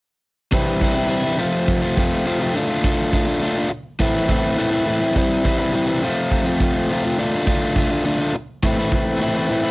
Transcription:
0.52 C3 E3 G3 C4 E4, kick, open hi-hat
0.81 E3 G3 C4 E4, kick
0.95 G3 C4 E4
1.07 C3 E3 G3 C4 E4, open hi-hat
1.23 G3 C4 E4
1.37 F2 C3 F3 A3 C4 F4
1.68 kick, open hi-hat
1.82 F3 A3 C4 F4
1.97 F3 A3 C4 F4, kick
2.25 F2 C3 F3 A3 C4 F4, open hi-hat
2.39 F3 A3 C4 F4
2.54 D3 A3 D4 F4
2.69 A3 D4 F4
2.83 D3 A3 D4 F4, kick, open hi-hat
3.12 D3 A3 D4 F4, kick
3.25 A3 D4 F4
3.41 D3 A3 D4 F4, open hi-hat
3.56 A3 D4 F4
3.70 muted overdriven electric guitar stroke
3.99 A2 E3 A3 C4 E4, kick, open hi-hat
4.15 A3 C4 E4
4.28 E3 A3 C4 E4, kick
4.57 A2 E3 A3 C4 E4, open hi-hat
4.71 A3 C4 E4
4.86 E3 A3 C4 E4
5.00 A3 C4 E4
5.15 C3 E3 G3 C4 E4, kick, open hi-hat
5.43 E3 G3 C4 E4, kick
5.58 G3 C4 E4
5.72 C3 E3 G3 C4 E4, open hi-hat
5.87 G3 C4 E4
6.01 F2 C3 F3 A3 C4 F4
6.31 kick, open hi-hat
6.45 F3 A3 C4 F4
6.60 F3 A3 C4 F4, kick
6.89 F2 C3 F3 A3 C4 F4, open hi-hat
7.03 F3 A3 C4 F4
7.17 D3 A3 D4 F4
7.33 A3 D4 F4
7.46 D3 A3 D4 F4, kick, open hi-hat
7.76 D3 A3 D4 F4, kick
7.90 A3 D4 F4
8.04 D3 A3 D4 F4, open hi-hat
8.20 A3 D4 F4
8.35 muted overdriven electric guitar stroke
8.63 A2 E3 A3 C4 E4, kick, open hi-hat
8.78 A3 C4 E4
8.92 E3 A3 C4 E4, kick
9.20 A2 E3 A3 C4 E4, open hi-hat
9.35 A3 C4 E4
9.49 E3 A3 C4 E4
9.63 A3 C4 E4

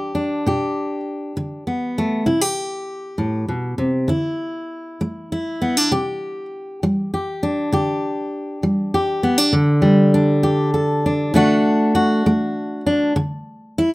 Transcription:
Already playing: D4 G4
0.15 D4
0.46 B2 G4
1.37 D3
1.67 B3
1.98 A3
2.26 C3 E4
2.41 G4
3.18 A2
3.48 B2
3.78 C3
4.08 D3 E4
5.01 A3
5.32 E4
5.62 B3
5.77 D4
5.91 C3 G4
6.83 G3
7.14 G4
7.43 D4
7.72 D3 G4
8.63 G3
8.94 G4
9.23 B3
9.38 D4
9.53 D3
9.82 G3
10.14 D4
10.43 G4
10.74 A4
11.06 D4
11.34 D3 A3 D4 F#4
11.95 F#4
12.26 A3
12.86 D4
13.16 D3
13.78 E4

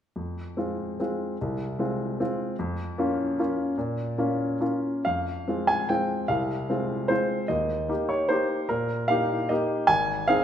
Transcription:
0.16 F2
0.57 G#3 C4 F4
1.00 G#3 C4 F4
1.41 C2
1.79 G#3 C4 F4
2.20 G#3 C4 F4
2.59 F2
2.98 A#3 C#4 F4
3.39 A#3 C#4 F4
3.78 A#2
4.18 A#3 C#4 F4
4.60 A#3 C#4 F4
5.05 F2 F5
5.48 G#3 C4 F4
5.67 G#5
5.89 G#3 C4 F4 G5
6.28 C2 F5
6.70 G#3 C4 F4
7.08 G#3 C4 F4 C5
7.48 D#2 D#5
7.89 A#3 D#4 G4
8.09 C#5
8.29 A#3 D#4 G4 C5
8.69 A#2 A#4
9.08 A#3 D#4 G4 F5
9.49 A#3 D#4 G4 D#5
9.87 G#1 G#5
10.28 C4 D#4 G#4 F5

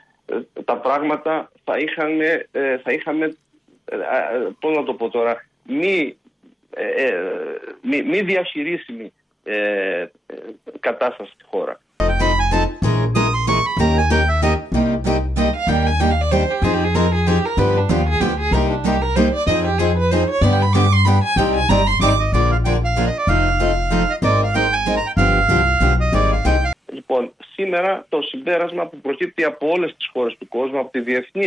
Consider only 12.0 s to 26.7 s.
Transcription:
Already playing: F1
12.09 G5
12.19 F3 C4 D#4 A4 B5
12.39 G#5
12.51 F3 C4 D#4 A4 A5
12.82 A#1 E3 G#3 C#4 G#4 A#4
13.15 E3 G#3 C#4 G#4 A#4 D#6
13.34 C6
13.47 E3 G#3 C#4 G#4 A#4 C#6
13.66 B5
13.77 D#2 D#3 A#3 C#4 G4 A#4 A#5
13.98 G#5
14.10 D#3 A#3 C#4 G4 A#4 G5
14.29 E5
14.42 D#3 A#3 C#4 G4 A#4 D#5
14.72 C2 C3 G3 A#3 D#4 G4
15.06 C3 G3 A#3 D#4 G4
15.37 C3 G3 A#3 D#4 G4 D#5
15.56 F5
15.67 D#2 D#3 G3 A#3 D4 G4 G5
15.87 G#5
16.00 D#3 G3 A#3 D4 G4 G5
16.11 F5
16.21 D5
16.32 D#3 G3 A#3 D4 G4 C5
16.51 G4
16.62 F2 F3 C4 D#4 G#4
16.74 G4
16.84 G#4
16.95 F3 C4 D#4 G#4 A#4
17.14 G#4
17.27 F3 C4 D#4 G4 G#4
17.45 A#4
17.57 G2 D3 F3 B3 D4 G4 B4
17.77 D4
17.89 D#2 D3 F3 B3 D4 F4 G4
18.08 G#4
18.20 D2 D3 F3 B3 D4 G4
18.40 G#4
18.51 C2 C3 G3 A#3 D#4 G4 A#4
18.71 D4
18.85 C3 G3 A#3 D#4 G4
19.02 A#4
19.16 C3 G3 A#3 D#4 G4 C5
19.34 D5
19.47 F2 F3 C4 D#4 G#4 D#5
19.66 G4
19.79 F3 C4 D#4 G#4
19.98 B4
20.11 F3 C4 D#4 G#4 C5
20.30 C#5
20.41 G2 D3 G3 B3 D4 G4 D5
20.53 G5
20.62 B5
20.73 D3 G3 B3 D4 G4 D6
20.93 C6
21.05 D3 G3 B3 D4 G4 B5
21.24 G#5
21.36 C2 C3 G3 C4 D#4 G4 D5 G5
21.55 G#5
21.69 G1 C3 G3 C4 D#4 G4 D5 A#5
21.87 C6
22.00 G#1 C3 G3 C4 D#4 G4 D5 D6
22.20 D#5
22.32 A#1 D3 F3 G#3 A#3 D4 F4 G#4 A#4 D5
22.51 F5
22.65 D3 F3 G#3 A#3 D4 F4 G#4 A#4 G5
22.84 F5
22.96 D3 F3 G#3 A#3 D4 F4 G#4 A#4
23.07 D#5
23.18 D5
23.27 F1 F3 A3 C4 D#4 A4 F5
23.60 F3 A3 C4 D#4 A4
23.90 F3 A3 C4 D#4 A4
24.10 D#5
24.22 G#1 G#3 C4 D#4 A#4 D5
24.43 F5
24.54 G#3 C4 D#4 A#4 G5
24.73 G#5
24.86 G#3 C4 D#4 A#4
24.97 A#5
25.07 G5
25.17 G1 D3 F3 B3 D4 G4 F5
25.49 C2 D3 F3 B3 D4 G4
25.80 B1 D3 F3 B3 D4 G4
26.01 D#5
26.12 G#1 D#3 G3 C4 D#4 G#4 D5
26.32 F5
26.45 C2 D#3 G3 C4 D#4 G#4 G5
26.64 F5

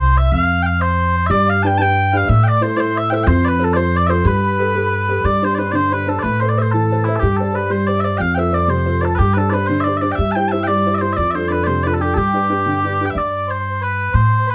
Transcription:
Already playing: C2 C5
0.17 E5
0.32 F2 F5
0.62 F5 G5
0.81 C5
1.27 G2 G3 D5 E5
1.31 D5
1.49 F5
1.63 D4 G4 B4 G5 A5
1.67 G5
1.78 D4 G4 B4 G5 A5
1.82 G5
2.13 D4 G4 B4 F5
2.17 F5
2.27 A2 A3 E5
2.43 D5 G5
2.48 D5
2.61 E4 A4 C5
2.76 E4 A4 C5 D5
2.80 C5
2.96 E5
3.10 E4 A4 C5 E5 G5
3.23 F2 F3 C5 G5
3.29 C5
3.45 B4 D5
3.59 F4 A4 C5
3.64 A4
3.73 F4 A4 C5 D5
3.78 C5
3.96 D5
4.07 F4 A4 C5 E5
4.11 C5
4.24 G2 G3 B4
4.59 G4 A4 B4
4.74 G4 A4 B4
5.08 G4 A4 B4
5.24 G2 G3 D5
5.42 D4 G4 C5
5.55 D4 B4 D5
5.59 G4 C5
5.71 D3 C5 D5
5.75 C5
5.90 D4 G4 B4 C5
6.07 D4 G4 A4 C5
6.19 B4 D5
6.23 A2 A3 B4
6.40 A4 B4 C5
6.49 D5
6.57 A4 B4 C5 E5
6.62 C5
6.71 E3 A4
6.91 A4 B4 C5
7.05 E4 A4 B4 C5
7.16 G4 A4
7.22 G2 G3 G4
7.37 G4 A4 C5 D5
7.41 A4
7.53 G4 B4 C5 D5
7.69 G3 C5
7.87 G4 C5 D5
7.99 D5 E5
8.04 G4 C5 D5
8.17 F2 F3 F5 G5
8.21 F5
8.35 F4 A4 C5 E5 G5
8.39 E5
8.51 F4 A4 C5 D5
8.68 C3 C5
8.86 F4 A4 C5
9.01 F4 A4 C5 D5
9.15 G2 G4 B4
9.19 G3
9.34 D4 G4 A4 B4 C5
9.38 A4
9.50 D4 G4 B4 C5 D5
9.66 D3 C5
9.81 D5 E5
9.86 D4 G4 C5
9.97 E5
10.01 D4 G4 C5 D5
10.12 E5 G5
10.18 G2 G3 E5
10.32 E4 A5
10.36 G4 C5 G5
10.48 G4 E5 A5
10.53 E4 C5 E5
10.63 D5 G5
10.68 G3 D5
10.86 E4 G4 C5
10.95 D5 E5
11.01 E4 G4 C5
11.13 D5 E5
11.17 F2 F3 D5
11.31 C5 E5
11.35 D4 F4 A4 C5
11.48 D4 F4 A4 B4 D5
11.64 C3 C5 D5
11.84 D4 F4 A4 B4 D5
11.92 A4
12.00 D4 F4 G4 A4
12.14 G2 G3 G4 A4
12.33 D4 G4 B4
12.50 D4 G4 B4
12.66 D3
12.84 D4 G4 B4
13.01 D4 G4 B4
13.06 G5
13.10 E5
13.15 G2 D5
13.31 D5
13.48 C5
13.59 C5
13.70 C5
13.81 B4
14.13 A2 C5
14.39 C5
14.46 B4

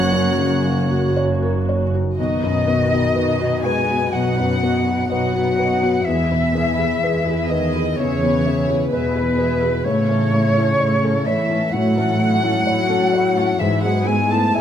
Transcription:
Already playing: F#1 F#2 C#3 F#3 A#3 C#4 F#4 A#4 C#5 F#5 F#6
0.12 F#2
0.38 C#3
0.65 A#3
0.91 F#4
1.17 C#5
1.42 A#4
1.69 C#5
1.95 F#4
2.17 B1 B2 D#3 D#4 F#4 D#5
2.42 F#2 B3 D#4 B4
2.67 B3 D#4 F#4 D#5
2.90 B3 D#4 F#4 B4
3.15 B2 D#4 F#4 B4 D#5
3.39 B3 D#4 F#4 B4
3.62 G#3 D#4 F#4 B4 D#5 G#5
3.86 B3 D#4 B4
3.90 F#4
4.10 B2 F#3 D#4 F#4 D#5 F#5
4.14 B1
4.34 B3 D#4 B4
4.40 F#2
4.60 B3 D#4 F#4 D#5
4.83 B3 D#4 F#4 B4
5.08 B2 F#3 D#4 F#4 B4 D#5 F#5
5.31 B3 D#4 B4
5.36 F#4
5.54 D#4 F#4 D#5
5.59 B4
5.80 B3 D#4 F#4 B4
6.04 E2 E3 G#3 G#4 E5
6.30 B2 B3 E4 B4
6.52 G#3 B3 G#4 E5
6.75 B4
6.79 B3 E4 G#4
7.00 E2 G#3 G#4 B4 E5
7.25 B3 E4 G#4 B4
7.48 D#3 B4 D#5 E5
7.52 G#3 G#4
7.73 B3 E4 G#4 B4
7.96 E2 C#3 G#3 C#5 E5
8.00 G#4
8.22 B2 B3 E4 B4
8.46 G#3 B3 G#4 E5
8.68 B3 E4 G#4 B4
8.90 E2 B2 G#3 G#4 B4 E5
9.16 B3 E4 G#4 B4
9.38 G#3 G#4 B4 E5
9.62 B3 E4 G#4 B4
9.84 A2 C#3 A3 E4 C#5
9.88 C#5
10.08 E3 C#4 A4
10.33 A3 E4 C#5
10.55 C#4 E4 A4
10.79 A2 A3 E4 C#5
11.02 C#4 A4
11.26 E3 A3 E4 C#5 E5
11.50 C#4 E4 A4
11.71 A2 F#3 A3 E4 C#5 F#5
11.95 E3 C#4 A4
12.19 A3 E4 C#5
12.41 C#4 E4 A4
12.65 A2 A3 E4 C#5
12.87 C#4 A4
13.11 A3 E4 C#5
13.35 C#4 E4 A4
13.59 G#2 E3 G#3 E4 G#4 E5
13.83 F#3 G#3 B3 G#4 B4 F#5
14.05 G#3 B3 E4 G#4 G#5
14.30 A3 B3 E4 G#4 B4 A5
14.53 G#2 G#3 E4 G#4 E5 G#5

